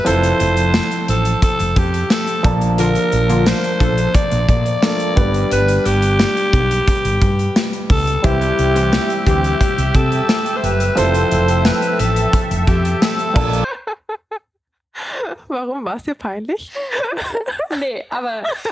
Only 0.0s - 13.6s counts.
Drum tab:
CC |----------------|----------------|----------------|----------------|
HH |xxxx-xxxxxxx-xxx|xxxx-xxxxxxx-xxx|xxxx-xxxxxxx-xox|xxxx-xxxxxxx-xxx|
TB |----x-------x---|----x-------x---|----x-------x---|----x-------x---|
SD |----o-------o---|----o-------o---|----o-------o---|----o-------o---|
BD |--------o-o---o-|------o-o-o---o-|------o-o-o---o-|o-----o-o-o-----|

CC |--------------x-|
HH |xxxx-xxxxxxx-x-x|
TB |----x-------x---|
SD |----o-------o---|
BD |--------o-o---o-|